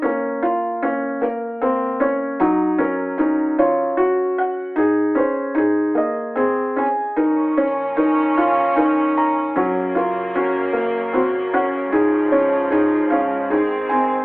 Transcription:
0.02 A#3 C#4
0.43 F4
0.83 A#3 C#4
1.22 A#3 A#4
1.62 A#3 C4
2.00 C#4 C#5
2.40 F#3 D#4
2.78 C#4 A#4
3.18 C#4 D#4
3.59 F4 C#5
3.97 F#4
4.38 F#5
4.76 D#4 G#4
5.15 C#4 C5
5.55 D#4 G#4
5.95 A#3 D#5
6.36 C4 G#4
6.76 C#4 G#5
7.16 A#2 F3 C#4 D#4 A#4
7.57 C#4 C#5
7.97 D#4 A#4
8.37 F4 F5
8.76 D#4 A#4
9.18 A#5
9.56 F#2 C#3 F#3 A#3 C#4
9.95 F4 A#4
10.35 C#4 F#4
10.73 A#3
11.13 C4 F#4
11.53 C#4 F#5
11.92 G#2 F3 D#4 G#4
12.32 C#4 C#5
12.70 D#4 G#4
13.10 C#4 F5
13.50 D#3 C4 D#4 G#4
13.89 C4 G#5

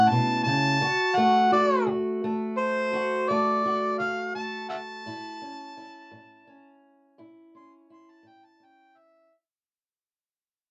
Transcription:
Already playing: C#4 E4 F#5
0.09 B2 A5
0.44 C#3 A5
0.81 D2 F#4
1.16 A3 F#5
1.52 F#4 D5
1.87 D2
2.24 A3
2.58 C5
2.93 D2 F#4
3.29 A3 D5
3.66 F#4
3.98 D2 F5
4.35 A3 A5
4.69 E5 F#5 A5
5.06 A2 E4
5.42 C#4
5.77 E4
6.12 A2
6.47 C#4
7.18 A2 E4
7.55 C#4 C6
7.90 E4 C6
8.11 A5
8.23 A2
8.28 G5
8.45 A5
8.60 C#4
8.65 G5
8.98 E5

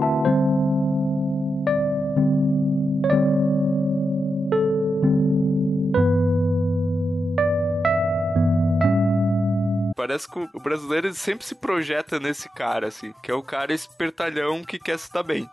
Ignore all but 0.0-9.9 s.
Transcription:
Already playing: D3 A3 C4 E4 F#4 A#4 B4 E5 F#5 A5 C6
0.02 E5 A5
0.25 D3 G3 C4 C5
1.67 D5
2.16 D3 G3 C4
3.04 C#5
3.10 D3 G3 C4 D5
4.52 A4
5.02 D3 G3 C4
5.94 G2 E3 B3 B4
7.38 D5
7.85 E5
8.35 G2 E3 B3
8.81 A2 G3 C#4 E5

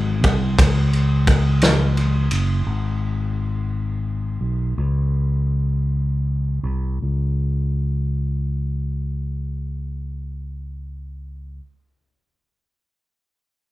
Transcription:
Already playing: G#1
0.23 C2, kick, ride
0.59 C#2, kick, ride
0.93 ride
1.27 kick, ride
1.61 snare, ride
1.97 ride
2.31 F#1, ride
2.66 G#1
4.41 B1
4.78 C#2
6.63 C2
7.02 C#2

